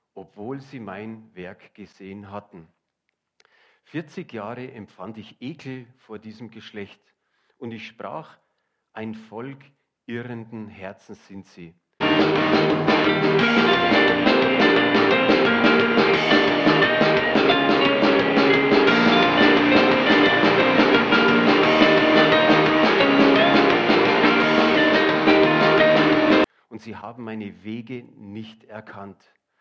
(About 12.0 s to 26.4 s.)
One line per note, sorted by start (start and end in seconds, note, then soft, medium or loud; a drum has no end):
12.00 12.12 G1 medium
12.00 12.17 G2 medium
12.00 12.18 D#3 medium
12.00 12.18 G3 medium
12.00 12.18 A#3 medium
12.00 12.18 D#4 medium
12.00 kick loud
12.18 12.29 G1 medium
12.18 12.34 G2 medium
12.18 12.35 D#3 medium
12.18 12.35 A#3 medium
12.18 snare loud
12.35 12.58 G1 medium
12.35 12.51 G2 medium
12.35 12.52 D#3 medium
12.35 12.53 G3 medium
12.35 12.53 A#3 medium
12.35 12.53 D#4 medium
12.35 kick loud
12.35 open hi-hat medium
12.53 12.68 G2 medium
12.53 12.69 D#3 medium
12.53 12.69 A#3 medium
12.53 snare loud
12.69 12.91 G1 medium
12.69 12.85 G2 medium
12.69 12.87 D#3 medium
12.69 12.87 A#3 medium
12.69 kick loud
12.69 open hi-hat medium
12.87 13.03 G2 medium
12.87 13.03 D#3 medium
12.87 13.04 G3 loud
12.87 13.04 A#3 medium
12.87 13.04 D#4 medium
12.87 snare loud
13.04 13.15 G1 medium
13.04 13.20 G2 medium
13.04 13.20 D#3 medium
13.04 13.37 G3 medium
13.04 13.20 A#3 medium
13.04 kick loud
13.04 open hi-hat medium
13.09 13.42 G4 medium
13.20 13.32 C2 medium
13.20 13.38 G2 medium
13.20 13.37 D#3 medium
13.20 13.37 A#3 medium
13.20 snare medium
13.38 13.54 A#1 medium
13.38 13.72 A#2 medium
13.38 13.73 F3 loud
13.38 13.74 A#3 loud
13.38 13.64 A#3 medium
13.38 kick loud
13.38 crash loud
13.43 13.68 A#4 loud
13.56 13.71 A#1 medium
13.56 snare loud
13.67 13.90 F4 medium
13.67 13.93 F5 loud
13.72 13.88 F2 medium
13.72 13.91 A#2 medium
13.72 13.91 F3 medium
13.72 13.90 A#3 medium
13.72 kick loud
13.72 ride medium
13.91 14.06 A#2 medium
13.91 14.06 F3 medium
13.91 14.08 A#3 medium
13.91 14.24 D4 medium
13.91 snare loud
13.96 14.26 D5 loud
14.08 14.23 F2 medium
14.08 14.41 A#2 loud
14.08 14.41 F3 loud
14.08 14.42 A#3 loud
14.08 kick loud
14.08 ride medium
14.26 14.40 A#2 medium
14.26 14.57 C4 medium
14.26 14.61 C5 medium
14.26 snare loud
14.42 14.57 A#1 medium
14.42 14.61 A#2 medium
14.42 14.60 F3 medium
14.42 14.60 A#3 medium
14.42 kick loud
14.42 ride medium
14.60 14.75 A#1 loud
14.60 14.75 A#2 medium
14.60 14.76 F3 medium
14.60 14.77 A#3 loud
14.60 14.76 D4 medium
14.60 14.76 D5 medium
14.60 snare loud
14.76 14.91 A#1 loud
14.76 15.10 A#2 loud
14.76 15.11 F3 loud
14.76 15.12 A#3 loud
14.76 15.09 D4 medium
14.76 15.11 D5 loud
14.76 kick loud
14.76 ride medium
14.94 15.08 A#1 medium
14.94 snare loud
15.10 15.25 A#1 loud
15.10 15.27 A#2 medium
15.10 15.27 F3 medium
15.10 15.27 A#3 medium
15.10 15.44 C4 medium
15.10 15.43 C5 loud
15.10 kick loud
15.10 ride medium
15.28 15.43 A#1 medium
15.28 15.44 A#2 medium
15.28 15.44 F3 medium
15.28 15.45 A#3 loud
15.28 snare loud
15.45 15.60 G1 medium
15.45 15.79 A#2 loud
15.45 15.79 F3 loud
15.45 15.80 A#3 loud
15.45 15.62 A#3 medium
15.45 15.63 A#4 loud
15.45 kick loud
15.45 ride medium
15.63 15.78 A#1 medium
15.63 15.95 A#3 medium
15.63 15.95 A#4 medium
15.63 snare loud
15.80 15.94 A#1 loud
15.80 15.97 A#2 medium
15.80 15.97 F3 loud
15.80 15.96 A#3 loud
15.80 kick loud
15.80 ride medium
15.97 16.12 D2 medium
15.97 16.14 A#2 medium
15.97 16.13 F3 medium
15.97 16.13 A#3 loud
15.97 snare loud
16.14 16.28 D#2 loud
16.14 16.47 D#3 loud
16.14 16.48 A#3 loud
16.14 16.48 D#4 loud
16.14 kick loud
16.14 crash loud
16.31 16.46 D#2 medium
16.31 16.79 D4 medium
16.31 16.79 D5 loud
16.31 snare loud
16.47 16.63 A#2 loud
16.47 16.66 D#3 medium
16.47 16.65 A#3 medium
16.47 16.65 D#4 medium
16.47 kick loud
16.47 ride medium
16.65 16.80 D#3 loud
16.65 16.83 D#3 medium
16.65 16.83 A#3 medium
16.65 16.84 D#4 loud
16.65 snare loud
16.82 16.97 A#2 medium
16.82 17.17 D#3 loud
16.82 17.18 A#3 loud
16.82 17.31 D#4 medium
16.82 17.18 D#4 loud
16.82 17.30 D#5 loud
16.82 kick loud
16.82 ride medium
17.00 17.15 D#3 medium
17.00 snare loud
17.17 17.32 D#2 loud
17.17 17.33 D#3 medium
17.17 17.34 A#3 medium
17.17 17.34 D#4 loud
17.17 kick loud
17.17 ride medium
17.35 17.49 C#2 loud
17.35 17.53 C#3 medium
17.35 17.52 G#3 loud
17.35 17.51 C#4 loud
17.35 snare loud
17.50 17.66 C#2 loud
17.50 17.86 G#3 loud
17.50 17.86 C#4 loud
17.50 17.83 F4 medium
17.50 17.82 F5 loud
17.50 kick loud
17.50 ride medium
17.54 17.86 C#3 medium
17.69 17.84 C#2 medium
17.69 snare loud
17.81 18.48 C#5 loud
17.81 ride medium
17.85 18.00 C#2 loud
17.85 18.03 C#3 medium
17.85 18.04 G#3 loud
17.85 18.50 C#4 medium
17.85 18.05 C#4 loud
17.85 kick loud
18.02 18.18 C#2 loud
18.02 18.21 C#3 medium
18.02 18.20 G#3 medium
18.02 18.20 C#4 loud
18.02 snare loud
18.19 18.34 A#1 medium
18.19 18.54 C#3 medium
18.19 18.54 G#3 loud
18.19 18.54 C#4 loud
18.19 kick loud
18.19 ride medium
18.37 18.53 C#2 medium
18.37 snare loud
18.50 18.87 G#4 medium
18.50 kick loud
18.50 ride medium
18.54 18.69 C#2 loud
18.54 18.72 C#3 medium
18.54 18.87 G#3 medium
18.54 18.72 G#3 medium
18.54 18.73 C#4 medium
18.72 18.88 C2 medium
18.72 18.88 C#3 medium
18.72 18.89 G#3 medium
18.72 18.89 C#4 medium
18.72 snare loud
18.87 19.03 A#1 loud
18.87 19.22 A#2 medium
18.87 19.21 D3 medium
18.87 19.23 F3 loud
18.87 19.23 A#3 loud
18.87 19.14 A#3 medium
18.87 19.23 D4 medium
18.87 19.14 A#4 loud
18.87 kick loud
18.87 crash loud
19.06 19.21 A#1 medium
19.06 snare loud
19.12 19.37 F5 loud
19.17 19.40 F4 medium
19.22 19.37 F2 medium
19.22 19.42 A#2 medium
19.22 19.40 D3 medium
19.22 19.40 F3 medium
19.22 19.41 A#3 medium
19.22 19.39 D4 medium
19.22 kick loud
19.22 ride medium
19.37 19.56 A#2 loud
19.37 19.56 D3 loud
19.37 19.57 F3 medium
19.37 19.58 A#3 loud
19.37 19.57 D4 loud
19.37 19.71 D5 loud
19.37 snare loud
19.42 19.56 A#2 medium
19.42 19.73 D4 medium
19.57 19.72 F2 medium
19.57 19.90 A#2 loud
19.57 19.90 D3 loud
19.57 19.91 F3 medium
19.57 19.91 A#3 loud
19.57 19.91 D4 loud
19.57 kick loud
19.57 ride medium
19.72 19.89 A#2 medium
19.72 20.06 C5 loud
19.72 snare loud
19.76 20.07 C4 medium
19.91 20.06 A#1 medium
19.91 20.08 A#2 medium
19.91 20.07 D3 medium
19.91 20.08 F3 loud
19.91 20.08 A#3 medium
19.91 20.06 D4 medium
19.91 kick loud
19.91 ride medium
20.06 20.24 A#1 medium
20.06 20.25 A#2 medium
20.06 20.24 D3 medium
20.06 20.26 F3 medium
20.06 20.27 A#3 medium
20.06 20.26 D4 loud
20.06 20.22 D5 loud
20.06 snare loud
20.12 20.25 D4 medium
20.23 20.41 A#1 loud
20.23 20.60 A#2 loud
20.23 20.59 D3 medium
20.23 20.61 F3 loud
20.23 20.58 D4 medium
20.23 20.60 D4 medium
20.23 20.57 D5 loud
20.23 kick loud
20.23 ride medium
20.27 20.62 A#3 loud
20.43 20.58 A#1 medium
20.43 snare loud
20.58 20.75 A#1 medium
20.58 20.78 A#2 medium
20.58 20.77 D3 medium
20.58 20.78 F3 medium
20.58 20.77 A#3 medium
20.58 20.93 C4 medium
20.58 20.75 D4 loud
20.58 20.91 C5 medium
20.58 kick loud
20.58 ride medium
20.76 20.93 A#1 loud
20.76 20.95 A#2 medium
20.76 20.93 D3 medium
20.76 20.96 F3 medium
20.76 20.96 A#3 loud
20.76 20.95 D4 loud
20.76 snare loud
20.94 21.09 G1 medium
20.94 21.29 A#2 loud
20.94 21.27 D3 loud
20.94 21.30 F3 loud
20.94 21.01 A#3 medium
20.94 21.30 A#3 loud
20.94 21.29 D4 loud
20.94 20.99 A#4 loud
20.94 kick loud
20.94 ride medium
21.11 21.26 A#1 loud
21.11 21.45 A#3 medium
21.11 21.44 A#4 medium
21.11 snare loud
21.28 21.44 A#1 medium
21.28 21.46 A#2 medium
21.28 21.46 D3 medium
21.28 21.46 F3 medium
21.28 21.45 A#3 loud
21.28 21.44 D4 medium
21.28 kick loud
21.28 ride medium
21.45 21.62 D2 loud
21.45 21.63 A#2 medium
21.45 21.62 D3 medium
21.45 21.63 F3 medium
21.45 21.63 A#3 loud
21.45 21.62 D4 loud
21.45 snare loud
21.63 21.78 D#2 loud
21.63 21.97 D#3 loud
21.63 21.97 G3 medium
21.63 21.98 A#3 loud
21.63 21.99 D#4 loud
21.63 kick loud
21.63 crash loud
21.80 21.96 D#2 medium
21.80 22.13 D4 medium
21.80 22.15 D5 medium
21.80 snare loud
21.97 22.13 A#2 medium
21.97 22.16 D#3 medium
21.97 22.13 G3 medium
21.97 22.15 A#3 medium
21.97 22.15 D#4 medium
21.97 kick loud
21.97 ride medium
22.14 22.30 D#3 loud
22.14 22.32 D#3 medium
22.14 22.30 G3 loud
22.14 22.32 A#3 medium
22.14 22.33 D#4 medium
22.14 22.32 D5 medium
22.14 snare loud
22.18 22.33 D4 medium
22.32 22.47 A#2 medium
22.32 22.66 D#3 loud
22.32 22.64 G3 loud
22.32 22.67 A#3 loud
22.32 22.81 D#4 medium
22.32 22.67 D#4 loud
22.32 22.84 D#5 medium
22.32 kick loud
22.32 ride medium
22.49 22.65 D#3 loud
22.49 snare loud
22.66 22.82 D#2 loud
22.66 22.83 D#3 loud
22.66 22.83 G3 medium
22.66 22.84 A#3 medium
22.66 22.84 D#4 loud
22.66 kick loud
22.66 ride medium
22.84 22.99 C#2 loud
22.84 23.02 C#3 loud
22.84 23.00 F3 loud
22.84 23.01 G#3 loud
22.84 23.01 C#4 loud
22.84 snare loud
23.00 23.16 C#2 loud
23.00 23.37 C#3 medium
23.00 23.34 F3 medium
23.00 23.36 G#3 loud
23.00 23.36 C#4 loud
23.00 23.34 C#4 medium
23.00 23.36 C#5 loud
23.00 kick loud
23.00 ride medium
23.19 23.34 C#2 medium
23.19 snare loud
23.36 23.51 C#2 loud
23.36 23.53 C#3 medium
23.36 23.52 F3 medium
23.36 23.53 G#3 medium
23.36 23.53 C#4 medium
23.36 24.20 F4 medium
23.36 24.18 F5 loud
23.36 kick loud
23.36 ride medium
23.53 23.70 C#2 medium
23.53 23.70 C#3 medium
23.53 23.69 F3 medium
23.53 23.70 G#3 medium
23.53 23.70 C#4 loud
23.53 snare loud
23.70 23.85 A#1 medium
23.70 24.04 A#2 loud
23.70 24.04 F3 loud
23.70 24.04 A#3 loud
23.70 24.05 D4 loud
23.70 kick loud
23.70 ride medium
23.89 24.03 A#1 medium
23.89 snare loud
24.05 24.20 A#1 loud
24.05 24.21 A#2 medium
24.05 24.22 F3 medium
24.05 24.20 A#3 loud
24.05 24.21 D4 medium
24.05 kick loud
24.05 snare medium
24.22 24.38 A#1 medium
24.22 24.39 A#2 medium
24.22 24.39 F3 medium
24.22 24.38 A#3 medium
24.22 24.71 A#3 medium
24.22 24.39 D4 loud
24.22 24.72 A#4 loud
24.22 snare medium
24.39 24.53 D#2 medium
24.39 25.25 D#3 medium
24.39 25.60 G3 medium
24.39 25.26 A#3 medium
24.39 25.26 D#4 loud
24.39 kick loud
24.39 crash loud
24.39 crash medium
24.58 24.71 D#2 medium
24.58 snare loud
24.74 24.88 D#2 medium
24.74 24.92 D4 medium
24.74 24.94 D5 medium
24.74 kick loud
24.74 crash medium
24.92 25.05 D#2 medium
24.92 25.26 D#4 medium
24.92 25.26 D#5 medium
24.92 snare loud
25.09 25.22 D#2 medium
25.09 kick loud
25.09 crash medium
25.27 25.40 D#2 medium
25.27 25.42 D#3 medium
25.27 25.43 A#3 medium
25.27 25.43 D#4 medium
25.27 25.43 G4 medium
25.27 25.46 G5 loud
25.27 snare loud
25.43 25.70 D#2 medium
25.43 25.77 D#3 medium
25.43 25.78 A#3 medium
25.43 25.78 D#4 medium
25.43 25.77 F4 medium
25.43 25.80 F5 medium
25.43 kick loud
25.43 crash medium
25.60 25.76 D#3 medium
25.60 25.77 G3 medium
25.60 25.77 A#3 medium
25.60 25.77 D#4 medium
25.60 snare loud
25.77 26.05 D#2 loud
25.77 26.44 D#3 medium
25.77 26.44 G3 medium
25.77 26.44 A#3 loud
25.77 25.95 D#4 medium
25.77 26.44 D#4 loud
25.77 25.98 D#5 loud
25.77 kick loud
25.77 crash medium
25.95 26.29 D4 medium
25.95 26.32 D5 medium
25.95 snare loud
26.12 26.26 A#2 medium
26.12 kick loud
26.12 crash medium
26.30 26.44 G2 medium
26.30 26.44 C4 medium
26.30 26.44 C5 medium
26.30 snare loud